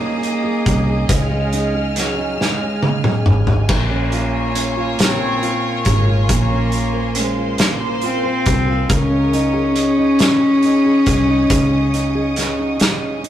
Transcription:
0.00 0.62 C#2 medium
0.00 1.11 A#3 loud
0.00 0.66 C#4 medium
0.00 0.21 D#4 medium
0.00 0.43 G#4 medium
0.00 3.26 G#4 loud
0.00 3.66 G#4 medium
0.00 3.66 D#5 medium
0.00 8.86 G#5 medium
0.00 1.07 D#6 medium
0.22 0.86 D#4 medium
0.22 closed hi-hat soft
0.44 1.74 G#4 medium
0.66 1.07 C2 loud
0.66 1.30 C#4 medium
0.66 kick medium
0.66 closed hi-hat medium
0.87 1.52 D#4 medium
1.08 3.22 C#2 medium
1.08 2.39 C#3 medium
1.08 3.66 F6 medium
1.08 kick loud
1.08 closed hi-hat medium
1.14 2.02 G#3 loud
1.30 1.95 C#4 medium
1.53 2.17 D#4 medium
1.53 closed hi-hat soft
1.75 3.04 G#4 medium
1.96 2.61 C#4 medium
1.96 snare soft
1.96 closed hi-hat medium
2.00 2.44 F#3 medium
2.18 2.83 D#4 medium
2.40 3.78 C#3 medium
2.40 3.27 G#3 medium
2.40 snare medium
2.62 3.26 C#4 medium
2.83 3.45 D#4 medium
2.83 high tom medium
3.04 3.78 G#4 medium
3.04 mid tom medium
3.26 3.67 G#1 medium
3.26 3.91 C#4 medium
3.26 mid tom medium
3.46 3.77 D#4 medium
3.46 floor tom medium
3.69 5.82 A#1 loud
3.69 4.97 A#2 medium
3.69 5.02 A#3 loud
3.69 8.86 A#4 medium
3.69 7.12 C#5 loud
3.69 8.86 F5 medium
3.69 8.86 C6 medium
3.69 kick loud
3.69 crash medium
3.91 4.54 C#4 medium
4.12 4.76 F4 medium
4.12 closed hi-hat soft
4.55 5.85 C#4 medium
4.55 closed hi-hat medium
4.77 5.41 F4 medium
4.98 6.28 A#2 medium
4.98 5.87 C4 medium
4.98 snare loud
4.98 closed hi-hat medium
5.42 6.05 F4 medium
5.42 closed hi-hat soft
5.85 6.27 G#1 medium
5.85 6.51 C#4 medium
5.85 kick medium
5.85 closed hi-hat medium
5.90 6.29 G#3 medium
6.07 6.72 F4 medium
6.29 8.42 A#1 medium
6.29 7.57 A#2 medium
6.29 7.21 A#3 loud
6.29 kick loud
6.29 closed hi-hat loud
6.51 7.15 C#4 medium
6.72 7.36 F4 medium
6.72 closed hi-hat medium
6.93 8.22 C5 medium
7.15 8.26 C#4 medium
7.15 8.86 C5 loud
7.15 closed hi-hat medium
7.19 7.63 G#3 medium
7.37 8.01 F4 medium
7.58 8.98 A#2 medium
7.58 8.07 A#3 loud
7.58 snare loud
7.58 closed hi-hat medium
8.01 8.67 F4 medium
8.01 closed hi-hat soft
8.06 8.94 C4 loud
8.23 8.98 C5 medium
8.46 8.87 C2 medium
8.46 kick medium
8.46 closed hi-hat medium
8.68 8.98 F4 medium
8.89 11.03 C#2 loud
8.89 10.19 C#3 medium
8.89 13.25 C#4 loud
8.89 13.29 G#4 medium
8.89 9.76 A#4 loud
8.89 13.29 D#5 medium
8.89 13.29 C#6 medium
8.89 13.29 D#6 medium
8.89 kick loud
8.89 closed hi-hat medium
9.10 9.74 C#4 medium
9.33 9.96 D#4 medium
9.33 closed hi-hat medium
9.53 10.84 G#4 medium
9.75 10.41 C#4 medium
9.75 12.37 G#4 loud
9.75 closed hi-hat medium
9.97 10.62 D#4 medium
10.19 snare loud
10.19 closed hi-hat medium
10.41 11.07 C#4 medium
10.62 11.26 D#4 medium
10.62 closed hi-hat soft
10.85 12.14 G#4 medium
11.06 11.48 C2 medium
11.06 11.70 C#4 medium
11.06 kick medium
11.06 closed hi-hat medium
11.27 11.92 D#4 medium
11.50 13.29 C#2 loud
11.50 12.79 C#3 medium
11.50 kick loud
11.50 closed hi-hat loud
11.71 12.37 C#4 medium
11.94 12.58 D#4 medium
11.94 closed hi-hat soft
12.15 13.29 G#4 medium
12.36 13.02 C#4 medium
12.36 12.80 F#4 medium
12.36 snare soft
12.36 closed hi-hat medium
12.59 13.22 D#4 medium
12.80 13.29 C#3 medium
12.80 13.29 G#4 medium
12.80 snare loud
12.80 closed hi-hat medium
13.02 13.29 C#4 soft
13.23 13.29 D#4 medium
13.23 closed hi-hat soft

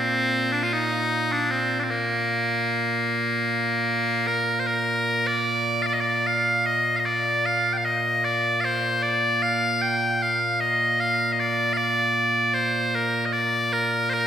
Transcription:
0.00 14.27 A#2 medium
0.00 1.91 A#3 medium
0.00 0.52 C4 loud
0.52 0.63 D4 medium
0.63 0.73 F4 medium
0.73 1.32 D#4 loud
1.32 1.51 D4 loud
1.51 1.79 C4 medium
1.79 1.91 C4 medium
1.79 1.83 D4 medium
1.91 4.27 A#3 medium
4.27 4.60 A#4 medium
4.60 4.67 C5 medium
4.67 5.27 A#4 medium
5.27 5.82 D5 loud
5.82 5.94 D5 medium
5.82 5.86 F5 medium
5.94 6.01 D#5 medium
6.01 6.27 D5 medium
6.27 6.66 F5 loud
6.66 6.96 D#5 medium
6.96 7.05 D#5 medium
6.96 6.99 F5 medium
7.05 7.46 D5 loud
7.46 7.73 F5 loud
7.73 7.78 G5 medium
7.78 7.85 F5 medium
7.85 8.24 D#5 loud
8.24 8.61 D5 medium
8.61 9.02 C5 medium
8.61 8.65 F5 medium
9.02 9.42 D5 loud
9.42 9.82 F5 loud
9.82 10.22 G5 loud
10.22 10.60 F5 medium
10.60 11.00 D#5 loud
11.00 11.32 F5 loud
11.32 11.40 D#5 medium
11.40 11.73 D5 medium
11.73 12.54 D5 loud
11.73 11.77 F5 loud
12.54 12.95 C5 medium
12.95 13.26 A#4 medium
13.26 13.33 D#5 medium
13.33 13.73 D5 loud
13.73 14.10 A#4 medium
14.10 14.27 A#4 loud
14.10 14.13 C5 loud

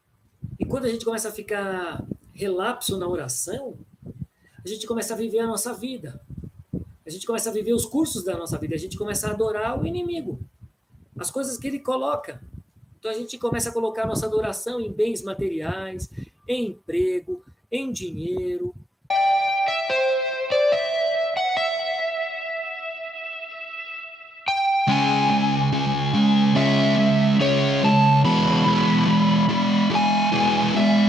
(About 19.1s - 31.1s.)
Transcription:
19.10 19.70 G5 medium
19.68 19.89 E5 medium
19.90 20.53 C5 medium
20.52 20.73 D5 medium
20.72 21.36 E5 medium
21.37 21.55 F#5 medium
21.57 24.03 E5 medium
24.48 24.91 G5 medium
24.88 25.28 C#3 medium
24.88 25.28 G#3 medium
24.88 25.29 C#4 medium
24.88 26.63 G#5 medium
25.30 25.68 C#3 medium
25.30 25.68 G#3 medium
25.73 26.11 C#3 medium
25.73 26.11 G#3 medium
26.14 26.52 C#3 medium
26.14 26.53 G#3 medium
26.55 26.95 C#3 medium
26.55 26.96 G#3 medium
26.55 26.96 C#4 medium
26.55 27.43 E5 medium
26.97 27.36 C#3 medium
26.97 27.36 G#3 medium
27.40 27.80 C#3 medium
27.40 27.80 G#3 medium
27.40 27.80 C#4 medium
27.40 27.84 C#5 medium
27.84 28.21 C#3 medium
27.84 28.21 G#3 medium
27.84 28.25 A5 medium
28.24 28.64 E3 medium
28.24 28.64 G#3 medium
28.24 28.64 B3 loud
28.24 29.95 B5 loud
28.65 29.05 E3 medium
28.65 29.05 G#3 medium
28.65 29.06 B3 medium
29.06 29.45 E3 medium
29.06 29.45 G#3 medium
29.49 29.87 E3 medium
29.49 29.87 G#3 medium
29.90 30.29 E3 medium
29.90 30.29 G#3 medium
29.95 30.80 G#5 medium
30.32 30.72 E3 medium
30.32 30.73 G#3 medium
30.32 30.73 B3 medium
30.75 31.08 E3 medium
30.75 31.08 G#3 medium
30.75 31.08 E5 medium

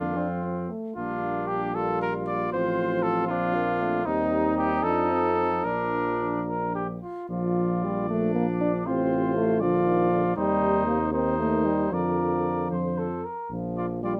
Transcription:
0.00 0.68 F2 soft
0.00 0.18 D3 soft
0.00 0.15 A#3 soft
0.00 0.18 D4 soft
0.00 0.70 F4 soft
0.16 0.70 F3 soft
0.16 0.70 C4 soft
0.16 0.28 D4 soft
0.43 0.71 C4 soft
0.70 0.96 A3 soft
0.96 2.49 A#1 soft
0.96 2.54 G3 soft
0.96 1.71 A#3 soft
0.96 1.71 D4 soft
0.96 1.49 F4 medium
1.48 1.77 G4 soft
1.75 2.56 A#3 soft
1.75 2.51 F4 soft
1.75 2.01 A4 medium
2.02 2.13 A#4 soft
2.27 2.52 D5 medium
2.52 3.31 A1 soft
2.52 3.29 F3 soft
2.52 4.05 C4 soft
2.52 3.32 F4 soft
2.52 3.04 C5 medium
3.03 3.27 A4 medium
3.27 4.06 A#1 soft
3.27 3.56 F3 soft
3.27 4.05 D4 soft
3.27 4.07 F4 medium
3.54 3.82 A#3 soft
3.81 4.06 A3 medium
4.05 4.85 D#2 soft
4.05 4.82 G3 soft
4.05 4.85 C4 soft
4.05 5.62 D#4 soft
4.05 4.57 D#4 medium
4.58 4.85 G4 medium
4.83 5.65 F2 soft
4.83 5.64 F3 soft
4.83 5.12 D4 soft
4.83 5.66 A4 medium
5.11 5.37 C4 soft
5.38 5.66 C4 soft
5.64 7.00 A#1 soft
5.64 7.00 F3 soft
5.64 7.02 D4 soft
5.64 6.41 D4 soft
5.64 6.47 A#4 medium
6.48 6.73 A#4 soft
6.75 6.87 G4 soft
7.03 7.29 F4 soft
7.29 8.88 A#1 soft
7.29 7.85 F3 soft
7.29 8.05 F4 soft
7.29 8.83 D5 soft
7.84 8.09 G3 medium
8.09 8.82 F3 soft
8.09 8.35 A3 medium
8.09 8.88 D4 soft
8.35 8.47 A#3 medium
8.61 8.72 D4 medium
8.86 9.63 A1 medium
8.86 9.63 C3 medium
8.86 9.36 C4 medium
8.86 9.61 F4 soft
8.86 9.62 C5 soft
9.37 9.64 A3 medium
9.61 10.36 A#1 medium
9.61 9.87 D3 medium
9.61 10.36 F3 medium
9.61 10.34 F4 soft
9.61 10.36 D5 medium
9.86 10.11 D#3 medium
10.12 10.23 D3 soft
10.36 11.89 D#2 medium
10.36 11.14 C3 medium
10.36 10.86 G3 medium
10.36 11.09 D#4 medium
10.36 11.09 C5 medium
10.87 10.99 A#3 medium
11.13 11.91 D#3 medium
11.13 11.39 C4 medium
11.13 11.93 D#4 soft
11.13 11.95 C5 soft
11.39 11.67 A3 medium
11.65 11.93 G3 soft
11.91 12.70 F2 soft
11.91 13.08 D3 soft
11.91 13.24 F3 medium
11.91 12.71 A#4 soft
11.91 12.70 D5 soft
12.71 13.23 F2 soft
12.71 13.23 C5 soft
12.71 13.00 C5 soft
12.98 13.26 A4 soft
13.24 13.51 A#4 soft
13.50 14.17 A#1 soft
13.50 13.99 F3 medium
13.77 13.87 F4 soft
13.77 13.87 D5 soft
14.03 14.20 G3 medium
14.03 14.13 F4 soft
14.03 14.13 D5 soft

